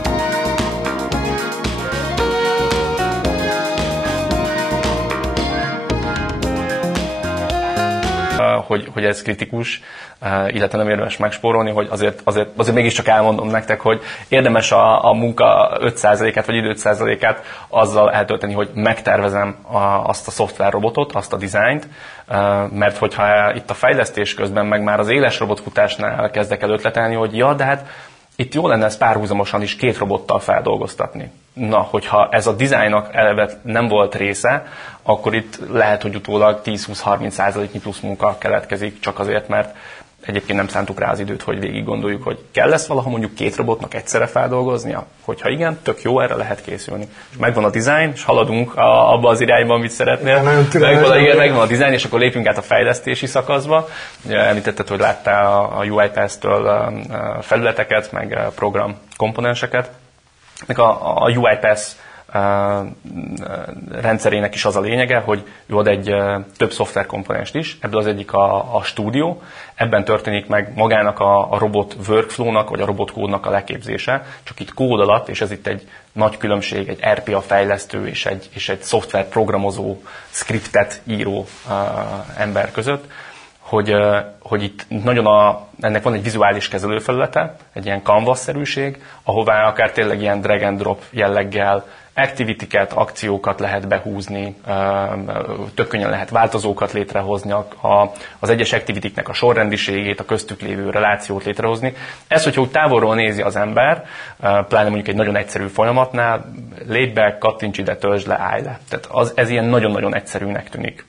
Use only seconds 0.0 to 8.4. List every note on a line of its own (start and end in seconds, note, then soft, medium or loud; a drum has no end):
0.00 1.35 D#4 medium
0.04 0.17 G#1 loud
0.04 1.09 C3 medium
0.04 1.10 F#3 medium
0.04 1.10 G#3 medium
0.04 1.10 A#3 medium
0.04 1.11 F4 medium
0.04 2.16 A#4 medium
0.04 0.84 A#4 medium
0.04 1.11 F5 medium
0.04 0.84 A#5 loud
0.04 1.11 C6 medium
0.04 muted clean electric guitar stroke soft
0.04 kick loud
0.04 closed hi-hat medium
0.19 0.30 C4 medium
0.19 0.31 F#4 medium
0.19 0.32 A#4 medium
0.19 0.32 F#5 medium
0.19 closed hi-hat medium
0.31 0.44 C4 medium
0.31 0.45 F#4 medium
0.31 0.45 A#4 medium
0.31 0.45 F#5 medium
0.31 closed hi-hat medium
0.45 0.56 C2 medium
0.45 muted clean electric guitar stroke medium
0.45 closed hi-hat soft
0.59 0.86 A#1 loud
0.59 muted clean electric guitar stroke soft
0.59 kick loud
0.59 snare loud
0.59 clap loud
0.71 muted clean electric guitar stroke soft
0.71 closed hi-hat soft
0.85 1.07 C2 medium
0.85 0.98 C4 medium
0.85 0.98 F#4 medium
0.85 0.97 A#4 medium
0.85 0.96 F5 medium
0.85 closed hi-hat medium
0.97 1.11 C4 medium
0.97 1.11 F#4 medium
0.97 1.11 A#4 medium
0.97 1.10 F5 medium
0.97 closed hi-hat medium
1.11 1.34 C#2 loud
1.11 2.16 D#3 medium
1.11 2.16 G#3 medium
1.11 2.16 A#3 medium
1.11 2.17 C#4 medium
1.11 2.17 F4 loud
1.11 1.59 G#4 loud
1.11 2.18 D#5 medium
1.11 1.59 G#5 loud
1.11 2.18 C#6 medium
1.11 muted clean electric guitar stroke soft
1.11 kick loud
1.11 closed hi-hat medium
1.24 1.37 D#4 medium
1.24 1.38 A#4 medium
1.24 1.39 C#5 medium
1.24 1.40 G#5 loud
1.24 closed hi-hat medium
1.38 1.51 D#4 medium
1.38 1.51 A#4 medium
1.38 1.51 C#5 medium
1.38 1.51 F5 medium
1.38 closed hi-hat medium
1.52 muted clean electric guitar stroke soft
1.52 closed hi-hat soft
1.64 1.87 A#1 medium
1.64 1.74 G#3 medium
1.64 1.74 G#4 medium
1.64 muted clean electric guitar stroke soft
1.64 kick loud
1.64 snare loud
1.64 clap medium
1.75 1.83 A#3 medium
1.75 1.84 A#4 medium
1.75 closed hi-hat medium
1.79 1.90 D#4 medium
1.79 1.90 A#4 medium
1.79 1.91 C#5 medium
1.79 1.92 F5 medium
1.83 1.92 C4 medium
1.83 1.92 C5 medium
1.91 2.18 C#2 loud
1.91 2.01 C#4 medium
1.91 2.03 D#4 medium
1.91 2.04 A#4 medium
1.91 2.04 C#5 medium
1.91 2.01 C#5 medium
1.91 2.04 G#5 medium
1.91 snare soft
1.91 open hi-hat medium
2.01 2.10 D#4 medium
2.01 2.10 D#5 loud
2.01 closed hi-hat soft
2.05 muted clean electric guitar stroke soft
2.10 2.19 F4 medium
2.10 2.19 F5 medium
2.17 2.29 D#2 loud
2.17 3.22 D#3 medium
2.17 3.22 F#3 medium
2.17 3.22 A#3 medium
2.17 3.23 C#4 medium
2.17 2.96 F#4 medium
2.17 3.23 F#4 medium
2.17 2.95 A#4 loud
2.17 3.25 C#5 medium
2.17 2.96 F#5 loud
2.17 3.24 F#5 medium
2.17 3.23 D#6 medium
2.17 muted clean electric guitar stroke soft
2.17 kick loud
2.17 closed hi-hat medium
2.31 2.43 C#4 medium
2.31 2.43 F#4 medium
2.31 2.44 A#4 medium
2.31 2.44 F#5 medium
2.31 closed hi-hat medium
2.44 2.57 C#4 medium
2.44 2.57 F#4 medium
2.44 2.57 A#4 medium
2.44 2.57 F#5 medium
2.44 closed hi-hat medium
2.58 2.70 C#2 medium
2.58 muted clean electric guitar stroke soft
2.58 closed hi-hat soft
2.71 2.93 D#2 loud
2.71 muted clean electric guitar stroke medium
2.71 kick loud
2.71 snare loud
2.71 clap loud
2.84 muted clean electric guitar stroke soft
2.84 closed hi-hat soft
2.97 3.20 A#1 loud
2.97 3.11 C#4 medium
2.97 3.10 F#4 medium
2.97 3.23 F#4 loud
2.97 3.10 A#4 medium
2.97 3.09 F5 medium
2.97 closed hi-hat medium
3.10 3.23 C#4 medium
3.10 3.23 F#4 medium
3.10 3.23 A#4 medium
3.10 3.23 F5 medium
3.10 closed hi-hat medium
3.23 3.46 F2 loud
3.23 4.28 D#3 medium
3.23 4.28 F3 medium
3.23 4.29 G#3 medium
3.23 4.29 C4 medium
3.23 5.86 D#4 loud
3.23 4.29 F4 medium
3.23 4.03 G#4 loud
3.23 4.29 C5 medium
3.23 4.29 G#5 medium
3.23 4.03 G#5 loud
3.23 4.29 D#6 loud
3.23 muted clean electric guitar stroke medium
3.23 kick loud
3.23 closed hi-hat medium
3.37 3.48 D#4 medium
3.37 3.48 G#4 medium
3.37 3.50 C5 loud
3.37 3.50 G#5 loud
3.37 closed hi-hat medium
3.49 3.62 D#4 medium
3.49 3.62 G#4 medium
3.49 3.63 C5 medium
3.49 3.63 F5 medium
3.49 closed hi-hat medium
3.64 muted clean electric guitar stroke medium
3.64 closed hi-hat soft
3.77 3.99 D#2 medium
3.77 muted clean electric guitar stroke soft
3.77 kick loud
3.77 snare loud
3.77 clap medium
3.91 muted clean electric guitar stroke soft
3.91 closed hi-hat medium
4.03 4.26 F#1 loud
4.03 4.19 D#4 medium
4.03 4.17 G#4 medium
4.03 4.16 C5 loud
4.03 4.16 G#5 medium
4.03 snare soft
4.03 open hi-hat medium
4.17 muted clean electric guitar stroke medium
4.17 closed hi-hat soft
4.28 4.42 G#1 loud
4.28 5.33 C3 medium
4.28 5.34 F#3 medium
4.28 5.34 G#3 medium
4.28 5.35 A#3 medium
4.28 5.35 F4 loud
4.28 5.09 A#4 medium
4.28 6.41 A#4 medium
4.28 5.36 F5 medium
4.28 5.09 A#5 loud
4.28 5.36 C6 medium
4.28 muted clean electric guitar stroke soft
4.28 kick loud
4.28 closed hi-hat medium
4.44 4.56 C4 medium
4.44 4.56 F#4 medium
4.44 4.57 A#4 medium
4.44 4.57 F#5 loud
4.44 closed hi-hat soft
4.57 4.69 C4 medium
4.57 4.69 F#4 medium
4.57 4.70 A#4 medium
4.57 4.70 F#5 medium
4.57 closed hi-hat medium
4.70 4.82 C2 medium
4.70 muted clean electric guitar stroke soft
4.70 closed hi-hat soft
4.83 5.11 A#1 medium
4.83 muted clean electric guitar stroke soft
4.83 kick loud
4.83 snare loud
4.83 clap medium
4.97 muted clean electric guitar stroke soft
4.97 closed hi-hat soft
5.10 5.32 C2 loud
5.10 5.24 C4 medium
5.10 5.23 F#4 loud
5.10 5.23 A#4 medium
5.10 5.22 F5 medium
5.10 closed hi-hat medium
5.24 5.36 C4 soft
5.24 5.36 F#4 medium
5.24 5.36 A#4 medium
5.24 5.36 F5 medium
5.24 kick medium
5.24 closed hi-hat soft
5.35 5.58 C#2 loud
5.35 5.89 C#3 medium
5.35 5.88 F3 medium
5.35 5.89 G#3 medium
5.35 5.89 A#3 medium
5.35 5.90 D#4 medium
5.35 5.63 F4 medium
5.35 5.87 D#5 medium
5.35 5.63 F5 loud
5.35 5.89 C#6 medium
5.35 muted clean electric guitar stroke soft
5.35 kick loud
5.35 snare medium
5.49 5.61 D#4 medium
5.49 5.62 G#4 medium
5.49 5.62 A#4 medium
5.49 5.64 G#5 medium
5.62 5.75 D#4 medium
5.62 5.75 G#4 medium
5.62 5.76 A#4 medium
5.62 5.75 F5 medium
5.62 high tom medium
5.76 muted clean electric guitar stroke soft
5.88 6.11 A#1 medium
5.88 6.40 C3 medium
5.88 6.41 F3 medium
5.88 6.42 G#3 medium
5.88 6.43 A#3 medium
5.88 6.43 D#4 medium
5.88 6.16 G#4 medium
5.88 6.42 D#5 medium
5.88 6.41 G#5 medium
5.88 6.16 G#5 medium
5.88 6.42 C6 medium
5.88 muted clean electric guitar stroke soft
5.88 kick loud
5.88 mid tom medium
6.03 6.14 D#4 medium
6.03 6.15 G#4 medium
6.03 6.15 C5 medium
6.03 6.17 F5 medium
6.03 mid tom medium
6.15 6.38 F#1 medium
6.15 6.28 D#4 medium
6.15 6.28 G#4 medium
6.15 6.28 C5 medium
6.15 6.28 G#5 medium
6.15 floor tom loud
6.28 muted clean electric guitar stroke soft
6.28 floor tom loud
6.41 6.65 F2 loud
6.41 8.25 C3 medium
6.41 8.25 F3 medium
6.41 8.26 G#3 medium
6.41 8.26 D#4 medium
6.41 8.27 C5 medium
6.41 8.27 F5 medium
6.41 8.27 G#5 medium
6.41 8.39 D#6 medium
6.41 muted clean electric guitar stroke soft
6.41 kick loud
6.41 closed hi-hat medium
6.46 7.00 C4 medium
6.55 6.68 D#4 medium
6.55 6.69 G#4 medium
6.55 6.70 C5 medium
6.55 6.70 G#5 medium
6.55 closed hi-hat soft
6.69 6.81 D#4 medium
6.69 6.82 G#4 medium
6.69 6.82 C5 medium
6.69 6.82 G#5 medium
6.69 closed hi-hat medium
6.83 7.04 F3 medium
6.83 muted clean electric guitar stroke medium
6.83 closed hi-hat soft
6.95 7.53 D#4 medium
6.95 muted clean electric guitar stroke soft
6.95 kick loud
6.95 snare loud
6.95 clap medium
7.09 muted clean electric guitar stroke soft
7.09 closed hi-hat soft
7.23 7.45 F2 medium
7.23 7.36 D#4 medium
7.23 7.36 G#4 medium
7.23 7.35 C5 medium
7.23 7.35 F5 medium
7.23 closed hi-hat medium
7.36 7.48 D#4 soft
7.36 7.48 G#4 medium
7.36 7.48 C5 medium
7.36 7.48 F5 medium
7.36 closed hi-hat soft
7.49 7.77 F4 medium
7.49 muted clean electric guitar stroke soft
7.49 kick loud
7.49 closed hi-hat medium
7.62 7.75 D#4 medium
7.62 7.76 G#4 medium
7.62 7.76 C5 medium
7.62 7.77 G#5 medium
7.76 7.98 G#2 loud
7.76 7.88 D#4 medium
7.76 8.07 F4 loud
7.76 7.88 G#4 medium
7.76 7.89 C5 medium
7.76 7.89 F5 medium
7.76 closed hi-hat medium
7.90 muted clean electric guitar stroke soft
7.90 closed hi-hat soft
8.03 8.24 F2 medium
8.03 8.39 F#4 loud
8.03 muted clean electric guitar stroke soft
8.03 kick medium
8.03 snare medium
8.03 clap medium
8.17 8.29 D#4 medium
8.17 8.30 G#4 medium
8.17 8.30 C5 medium
8.17 8.30 F5 medium
8.28 8.39 D#2 medium
8.28 8.39 C#3 medium
8.28 8.39 F#3 medium
8.28 8.39 A#3 medium
8.28 8.39 C#4 medium
8.28 8.39 D#4 medium
8.28 8.39 F#4 medium
8.28 8.39 A#4 medium
8.28 8.39 C#5 medium
8.28 8.39 F5 medium
8.28 8.39 F#5 medium
8.28 8.39 A#5 medium
8.28 snare soft
8.28 closed hi-hat medium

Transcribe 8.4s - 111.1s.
hogy, hogy ez kritikus, illetve nem érdemes megspórolni, hogy azért, azért, azért mégiscsak elmondom nektek, hogy érdemes a, a munka 5%-át vagy idő 5%-át azzal eltölteni, hogy megtervezem a, azt a szoftverrobotot, azt a dizájnt, mert hogyha itt a fejlesztés közben meg már az éles robotfutásnál kezdek el ötletelni, hogy ja, de hát itt jó lenne ezt párhuzamosan is két robottal feldolgoztatni. Na, hogyha ez a dizájnnak eleve nem volt része, akkor itt lehet, hogy utólag 10-20-30 százaléknyi plusz munka keletkezik, csak azért, mert egyébként nem szántuk rá az időt, hogy végig gondoljuk, hogy kell lesz valaha mondjuk két robotnak egyszerre feldolgoznia? Hogyha igen, tök jó, erre lehet készülni. És megvan a design, és haladunk a, abba az irányba, amit szeretnél. megvan, igen, megvan a design, és akkor lépünk át a fejlesztési szakaszba. Ugye említetted, hogy láttál a, a UiPath-től felületeket, meg program komponenseket. A, a UiPath rendszerének is az a lényege, hogy ő ad egy több szoftverkomponenst is, ebből az egyik a, a stúdió, ebben történik meg magának a, a robot workflow-nak, vagy a robot kódnak a leképzése, csak itt kód alatt, és ez itt egy nagy különbség egy RPA fejlesztő és egy, és egy szoftver programozó, scriptet író uh, ember között, hogy, hogy itt nagyon a, ennek van egy vizuális kezelőfelülete, egy ilyen canvas-szerűség, ahová akár tényleg ilyen drag and drop jelleggel activity-ket, akciókat lehet behúzni, tök könnyen lehet változókat létrehozni, a, az egyes activity a sorrendiségét, a köztük lévő relációt létrehozni. Ez, hogyha úgy távolról nézi az ember, pláne mondjuk egy nagyon egyszerű folyamatnál, lépj be, kattints ide, töltsd le, állj le. Tehát az, ez ilyen nagyon-nagyon egyszerűnek tűnik.